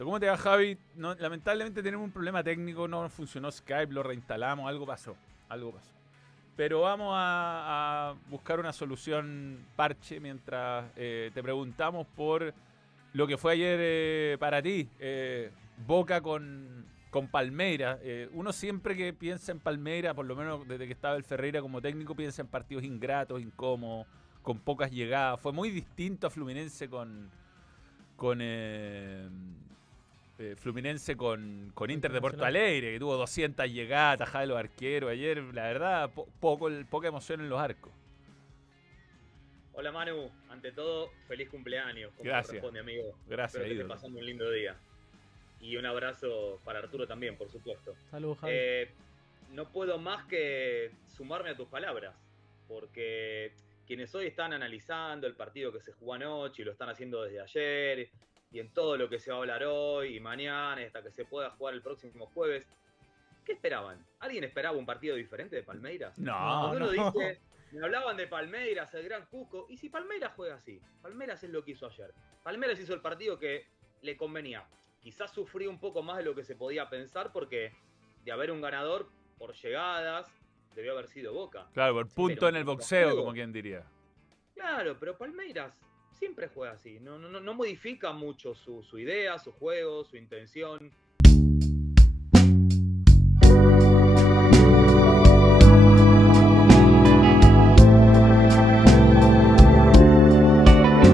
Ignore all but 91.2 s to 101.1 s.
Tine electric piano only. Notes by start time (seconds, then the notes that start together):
93.42 G2 G3 D4 F#4 A#4
93.50 B4
94.50 G3 D4 F#4 G4
94.58 A4
94.88 F#4 D5
95.06 G4 E5
95.25 F#4 D5
95.42 D4 B4
95.60 G#2 G3 D4 E4 B4
95.66 G#3
96.67 G#3 D4 E4 F#4
97.76 A2 A3 E4 G4 C5
98.84 A3 E4 G4 A4
98.93 B4
99.22 C5 A5
99.58 B4 G5
99.76 G4 E5
99.93 D3 A3 D4 F4 C5
100.01 F#4
101.02 A3 D4 F#4 C5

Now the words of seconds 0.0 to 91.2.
¿Cómo te va, Javi? Lamentablemente tenemos un problema técnico, no funcionó Skype, lo reinstalamos, algo pasó. Algo pasó. Pero vamos a, buscar una solución parche mientras eh, te preguntamos por lo que fue ayer eh, para ti. eh, Boca con, con Palmeira. Uno siempre que piensa en Palmeira, por lo menos desde que estaba el Ferreira como técnico, piensa en partidos ingratos, incómodos, con pocas llegadas. Fue muy distinto a Fluminense con, con eh, eh, Fluminense con, con Inter de Porto. Alegre, que tuvo 200 llegadas, tajadas de los arqueros. Ayer, la verdad, po- poco, poca emoción en los arcos. Hola Manu, ante todo, feliz cumpleaños. Como Gracias. amigo. Gracias, Espero que pasando un lindo día. Y un abrazo para Arturo también, por supuesto. Saludos, Javi. Eh, no puedo más que sumarme a tus palabras, porque quienes hoy están analizando el partido que se jugó anoche y lo están haciendo desde ayer, y en todo lo que se va a hablar hoy y mañana, hasta que se pueda jugar el próximo jueves, ¿qué esperaban? ¿Alguien esperaba un partido diferente de Palmeiras? No, no. dice, me hablaban de Palmeiras, el gran Cusco, y si Palmeiras juega así, Palmeiras es lo que hizo ayer. Palmeiras hizo el partido que le convenía. Quizás sufrió un poco más de lo que se podía pensar porque de haber un ganador por llegadas, debió haber sido Boca. Claro, por punto pero en el boxeo, como quien diría. Claro, pero Palmeiras siempre juega así. No, no, no, no modifica mucho su, su idea, su juego, su intención.